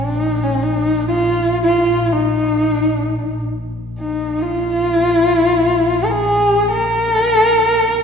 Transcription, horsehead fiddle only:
Already playing: D#4
0.43 C#4
0.63 D#4
1.08 F4
1.63 F4
2.13 D#4
3.99 D#4
4.42 F4
6.04 A#4
6.11 G#4
6.71 A#4

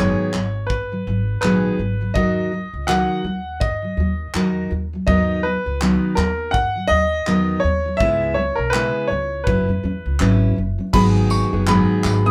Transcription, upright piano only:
Already playing: C#5
0.67 B4
1.41 B4
2.14 D#5
2.87 F#5
3.60 D#5
5.07 D#5
5.43 B4
6.15 A#4
6.51 F#5
6.88 D#5
7.60 C#5
7.97 E5
8.34 C#5
8.55 A#4
8.70 B4
9.08 C#5
9.44 B4
10.93 B5
11.31 C#6
11.68 B5
12.26 D#6

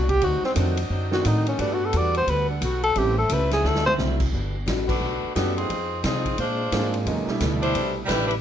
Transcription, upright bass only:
Already playing: C2
0.22 D2
0.42 muted upright bass stroke
0.56 F2
0.90 F#2
1.25 A2
1.59 G2
1.93 E2
2.27 D2
2.61 B1
2.96 A1
3.30 C#2
3.64 D2
3.98 C2
4.32 G1
4.67 A1
5.00 B1
5.24 muted upright bass stroke
5.36 F#2
5.70 F2
6.04 C3
6.38 A#2
6.72 G#2
7.06 E2
7.27 muted upright bass stroke
7.40 D2
7.75 B1
8.09 A1

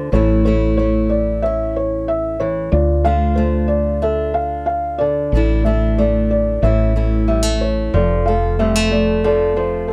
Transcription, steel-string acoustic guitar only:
Already playing: D2 D3 A3
0.12 A2 E3 A3 C#4 E4
0.46 A3 E4
0.79 A3
1.46 C#4
2.40 E3
2.73 D2
3.05 A3 D4 F4
3.38 A3
4.02 D4
5.01 D3
5.33 A2 D3 A3 D4 E4
5.66 A3 D4 E4
5.98 A3
6.63 A2 E3 A3 C#4 E4
6.96 A3 C#4 E4
7.28 G3
7.43 A3
7.94 F2
8.28 A3 A4
8.60 G3
8.76 A3
9.24 A4

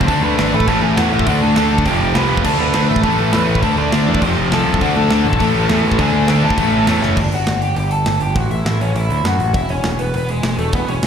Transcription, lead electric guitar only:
0.07 A4 A5
0.22 B4 B5
0.53 B4 B5
0.67 A4 A5
0.82 G#4 G#5
0.96 F#4 F#5
1.13 E4 E5
1.27 F#4 F#5
1.41 A4 A5
1.86 G4 G5
2.15 B4 B5
2.44 A4 A5
2.59 B4 B5
2.88 B4 B5
3.02 A4 A5
3.32 B4 B5
3.63 A4 A5
3.77 D5 D6
4.07 D5 D6
4.22 C5 C6
4.52 A4 A5
4.81 F#4 F#5
4.96 A4 A5
5.26 A4 A5
6.00 G#4 G#5
6.43 A4 A5
6.88 C#4 C#5
7.17 D4 D5
7.33 F#4 F#5
7.62 G4 G5
7.76 G4 G5
7.91 A4 A5
8.21 G4 G5
8.35 F#4 F#5
8.51 E4 E5
8.81 C#4 C#5
8.96 E4 E5
9.26 F#4 F#5
9.54 E4 E5
9.69 C#4 C#5
9.99 B3 B4
10.15 B3 B4
10.30 G#3 G#4
10.58 A3 A4
10.73 B3 B4
10.88 C#4 C#5

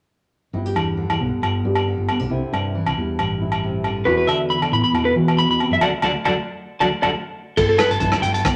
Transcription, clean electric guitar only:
4.05 B4
4.17 B4
4.27 E5
4.50 B5
4.73 B5
4.84 B5
5.05 B4
5.39 B5
5.51 B5
5.73 E5
5.82 D5 F#5 A5
6.04 D5 F#5 A5
6.25 D5 F#5 A5
6.80 D5 F#5 A5
7.02 D5 F#5 A5
7.57 A4
7.69 A4
7.79 B4
7.91 A5
8.00 A5
8.22 G5
8.34 A5

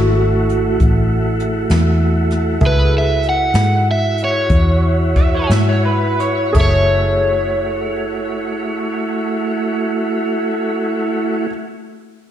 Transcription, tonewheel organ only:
Already playing: A3 E4 F#4
2.62 E4 F#4
6.54 A3 E4 F#4

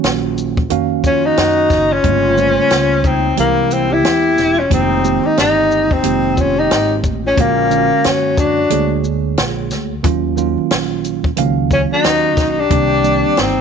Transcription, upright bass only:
0.04 A#1
0.71 F2
1.37 F#2
1.70 F#1
2.04 G1
2.57 muted upright bass stroke
2.71 C#2
3.38 C2
4.04 E2
4.38 E1
4.71 F1
5.25 muted upright bass stroke
5.38 G1
6.05 F1
6.71 G#1
7.04 A1
7.38 A#1
7.91 muted upright bass stroke
8.05 F#2
8.71 D2
9.38 A#1
9.71 D2
10.04 D#2
10.57 muted upright bass stroke
10.71 A#1
11.38 C#2
12.05 D#2
12.37 B1
12.71 C2
13.25 muted upright bass stroke
13.38 G1

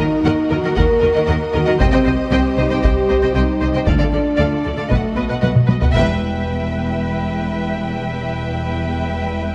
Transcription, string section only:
Already playing: A#3 F#4 A#4 D#5
1.81 G3 G4 C5
3.89 A3 F4 A4 D5
4.92 F#4 D#5

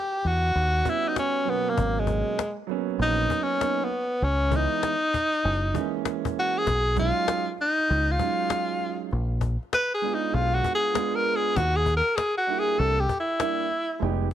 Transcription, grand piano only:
0.84 G3 B3 C#4 F#4
1.45 B2 F#3 A#3 C#4
2.67 F#3 A#3 B3
2.71 C#4
3.59 F#3 A#3 B3 D#4
4.51 E3 G#3 B3
4.55 D#4
5.74 E3 G#3 A#3
5.78 C#4
6.95 F#3 G#3 C#4 D#4
8.18 F#3 G#3 C#4 D#4
10.02 G#3 B3 D4 F4
10.94 G#3 B3 D4 F4
12.47 G3 A#3 D4 E4
13.39 G3 A#3 D4 E4
14.00 G#3 B3 D#4 G4

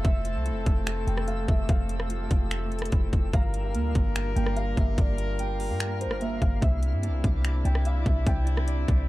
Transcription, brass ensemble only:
Already playing: A3 C4 A4
3.33 G3 D4 F4 A#4
6.62 C3 C4 D4 E4

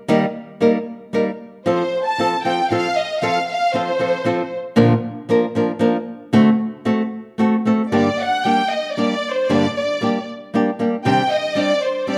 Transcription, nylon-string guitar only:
0.08 D#3 G3 A#3 D#4 A#4
0.61 G3 A#3 D#4 A#4
1.13 G3 A#3 D#4 A#4
1.66 F3 C4 F4 A4
2.18 F3 C4 F4 A4
2.45 F3 C4 F4 A4
2.70 F3 C4 F4 A4
3.22 F3 C4 F4 A4
3.74 F3 C4 F4 A4
3.99 F3 C4 F4 A4
4.25 F3 C4 F4 A4
4.76 A#2 D3 F3 A#3 D4 A#4
5.29 F3 A#3 D4 A#4
5.55 F3 A#3 D4 A#4
5.79 F3 A#3 D4 A#4
6.33 D3 A3 C4 F#4 A4
6.85 A3 C4 F#4 A4
7.38 A3 C4 F#4 A4
7.65 A3 C4 F#4 A4
7.92 G2 D3 G3 A#3 D4 G4
8.45 G3 A#3 D4 G4
8.97 G3 A#3 D4 G4
9.50 G2 D3 G3 A#3 D4 G4
10.01 G3 A#3 D4 G4
10.54 G3 A#3 D4 G4
10.79 G3 A#3 D4 G4
11.05 C3 D#3 G3 C4 D4 G4
11.55 G3 C4 D4 G4
12.07 G3 C4 D4 G4

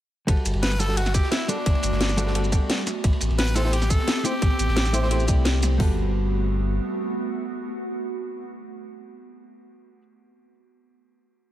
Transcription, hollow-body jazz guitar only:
0.27 G3 F#4 A4 B4
0.79 G3 F#4 A4 B4
0.88 G3 F#4 A4 B4
1.48 G3 F#4 A4 B4
2.17 G3 F#4 A4 B4
2.26 G3 F#4 A4 B4
2.35 G3 F#4 A4 B4
2.52 G3 F#4 A4 D5
3.55 A3 E4 G4 C5
3.64 A3 E4 G4 C5
4.24 A3 E4 G4 C5
4.93 A3 E4 G4 C5
5.02 A3 E4 G4 C5
5.10 A3 E4 G4 C5
5.27 A3 E4 G4 D5
5.78 G3 F#4 A4 B4

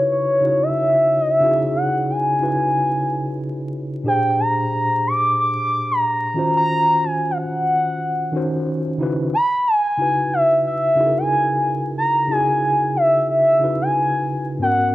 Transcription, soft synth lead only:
Already playing: C#5
0.11 C#5
0.62 E5
1.20 D#5
1.30 E5
1.76 F#5
2.10 G#5
4.07 G5
4.40 A#5
5.07 D6
5.40 D6
5.91 A#5
6.57 A#5
7.05 G#5
7.31 F5
7.38 F#5
9.34 B5
9.67 G#5
10.33 E5
10.67 E5
11.18 G#5
11.98 A#5
12.31 G#5
12.96 E5
13.30 E5
13.82 G#5
14.62 F#5

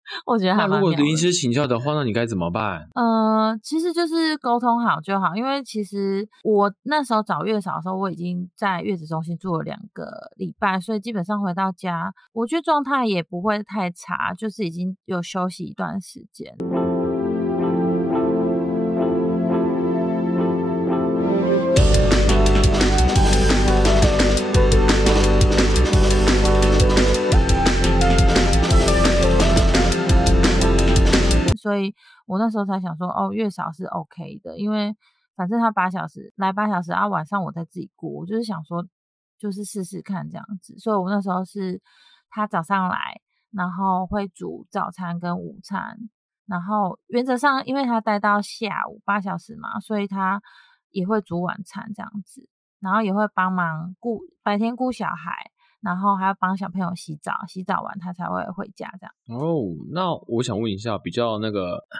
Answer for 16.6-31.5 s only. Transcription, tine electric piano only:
Already playing: F3 C4 E4 G4 A4
16.71 F3 C4 E4 G4
16.77 A4
17.58 F3 C4 E4 G4
17.63 A4
18.10 F3 C4 E4 G4
18.15 A4
18.97 F3 C4 E4 G4
19.02 A4
19.49 F3 C4 E4 G4
19.54 A4
20.36 F3 C4 E4 G4
20.41 A4
20.87 F3 C4 E4
20.91 G4 A4
21.74 G3 D4 F#4 A4
21.79 B4
22.26 G3 D4 F#4 A4
22.32 B4
23.13 F#3 G3 D4 A4
23.18 B4
23.65 G3 D4 F#4 A4
23.70 B4
24.52 G3 D4 F#4 A4
24.57 B4
25.04 G3 D4 F#4 A4
25.09 B4
25.90 G3 D4 F#4
25.94 A4 B4
26.42 G3 D4 F#4 A4
26.48 B4
27.29 F3 C4 E4 G4
27.34 A4
27.81 E3 F3 C4 G4
27.86 A4
28.68 F3 C4 E4 G4
28.73 A4
29.20 E3 F3 C4 G4
29.25 A4
30.07 F3 C4 E4
30.11 G4 A4
30.59 F3 C4 E4 G4
30.64 A4
31.46 F3 C4 E4

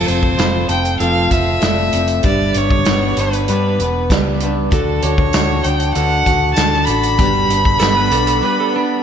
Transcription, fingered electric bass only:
0.08 F1
0.38 F1
0.69 F1
1.00 F1
1.31 F1
1.62 F1
1.93 F1
2.24 G1
2.55 G1
2.87 G1
3.17 G1
3.49 G2
3.79 E1
4.11 C#2
4.72 D2
5.03 D2
5.35 D2
5.65 D2
5.96 D2
6.26 D2
6.57 D2
6.88 A1
7.19 G1
7.49 G1
7.81 G1
8.11 B1

